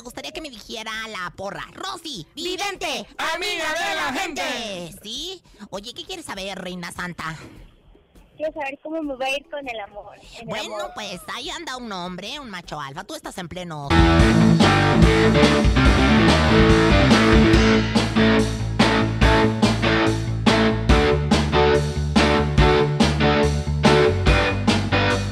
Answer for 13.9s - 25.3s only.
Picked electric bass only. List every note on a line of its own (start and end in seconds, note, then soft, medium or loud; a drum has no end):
13.90 14.18 E2 loud
14.20 14.30 A1 medium
14.30 14.40 A1 medium
14.41 14.51 A1 medium
14.53 muted picked electric bass stroke soft
14.62 14.91 G1 medium
14.93 15.02 A1 medium
15.02 15.22 A1 loud
15.24 15.34 A1 medium
15.35 15.54 D2 medium
15.56 muted picked electric bass stroke soft
15.75 15.85 C2 medium
15.85 15.95 G1 loud
15.95 16.06 C2 loud
16.06 16.15 D2 medium
16.16 16.26 A1 medium
16.26 16.47 D#2 medium
16.48 16.88 A1 medium
16.90 17.00 G2 medium
17.01 17.10 C2 medium
17.11 17.31 A1 medium
17.32 17.43 D2 medium
17.44 17.53 A1 medium
17.53 17.69 A1 medium
17.75 17.90 A1 medium
17.95 18.11 A1 medium
18.18 18.33 A1 medium
18.38 18.53 A1 medium
18.60 18.75 A1 medium
18.81 18.96 A1 medium
19.01 19.16 A1 medium
19.21 19.37 A1 medium
19.43 19.58 A2 medium
19.65 19.95 A1 medium
20.07 20.22 A1 medium
20.27 20.43 A1 medium
20.50 20.64 A1 medium
20.72 20.89 A1 medium
20.89 21.05 D2 medium
21.12 21.27 D2 medium
21.32 21.48 D2 medium
21.53 21.69 D2 medium
21.74 21.89 D2 medium
21.96 22.11 D2 medium
22.16 22.32 D2 medium
22.39 22.54 D2 medium
22.58 22.74 D2 medium
22.80 22.96 D3 medium
23.02 23.33 D2 medium
23.43 23.59 D2 medium
23.67 23.81 D2 medium
23.86 24.01 D2 medium
24.07 24.22 F#1 medium
24.26 24.42 G1 medium
24.51 24.65 G1 medium
24.71 24.86 G1 medium
24.92 25.07 G1 medium
25.12 25.28 G1 medium